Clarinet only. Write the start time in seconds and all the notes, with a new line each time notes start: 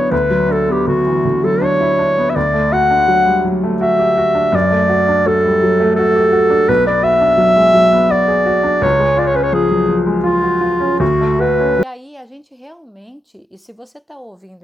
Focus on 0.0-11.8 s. Already playing: C#5
0.11 B4
0.52 A4
0.72 G4
0.88 F#4
1.44 A4
1.64 C#5
2.30 E5
2.36 D5
2.73 F#5
3.82 E5
4.55 D5
5.27 A4
5.96 A4
6.69 B4
6.87 D5
7.04 E5
8.12 D5
8.83 C#5
9.19 D5
9.27 C#5
9.36 B4
9.43 C#5
9.54 G#4
10.25 F4
11.00 F#4
11.40 B4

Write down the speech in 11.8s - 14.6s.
aí a gente realmente, e se você está ouvindo